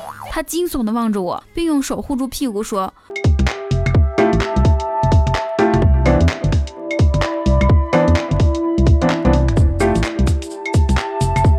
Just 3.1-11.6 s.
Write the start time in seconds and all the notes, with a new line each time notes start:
Already playing: G4 E5
3.16 closed hi-hat, claves
3.24 kick, open hi-hat
3.39 C2, finger snap, closed hi-hat
3.48 clap
3.55 A5
3.71 F1, open hi-hat
3.86 F1, finger snap, closed hi-hat, claves
3.95 kick
4.18 A3 E4 F4 G4, open hi-hat, claves
4.33 A1, closed hi-hat
4.41 clap
4.56 C2, closed hi-hat
4.65 kick, open hi-hat
4.80 closed hi-hat
5.03 F1, closed hi-hat
5.12 kick, open hi-hat
5.27 F1, finger snap, closed hi-hat
5.35 clap
5.59 A3 E4 F4 G4, open hi-hat
5.74 F1, finger snap, closed hi-hat
5.82 C2 E4, kick
5.99 D5
6.05 E3 B3 C4 D4, open hi-hat, claves
6.20 E2, closed hi-hat
6.29 clap
6.37 B5
6.44 G1, closed hi-hat
6.52 finger snap, kick, open hi-hat
6.67 closed hi-hat
6.91 closed hi-hat, claves
6.99 kick, open hi-hat
7.14 G1, finger snap, closed hi-hat
7.22 clap
7.46 C2, open hi-hat
7.61 C2, finger snap, closed hi-hat, claves
7.69 kick
7.93 E3 B3 C4 D4, open hi-hat, claves
8.08 E2, closed hi-hat
8.16 clap
8.31 G1, closed hi-hat
8.40 kick, open hi-hat
8.55 closed hi-hat
8.78 C2, closed hi-hat
8.87 kick, open hi-hat
9.02 E3 B3 C4 D4, finger snap, closed hi-hat
9.10 clap
9.25 C2 E3 B3 C4 D4, closed hi-hat
9.33 open hi-hat
9.48 G1, finger snap, closed hi-hat
9.57 F1 G4, kick, shaker
9.80 A3 E4 F4 G4, open hi-hat, claves, shaker
9.95 A1, closed hi-hat, shaker
10.02 A5, clap, shaker
10.19 C2 E5, closed hi-hat
10.27 finger snap, kick, open hi-hat, shaker
10.42 closed hi-hat, shaker
10.51 shaker
10.66 closed hi-hat, claves
10.74 kick, open hi-hat, shaker
10.89 C2, finger snap, closed hi-hat, shaker
10.98 clap, shaker
11.21 F1, open hi-hat, shaker
11.36 F1, finger snap, closed hi-hat, claves, shaker
11.44 kick, shaker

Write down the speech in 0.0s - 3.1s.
他惊悚的望着我，并用手护住屁股说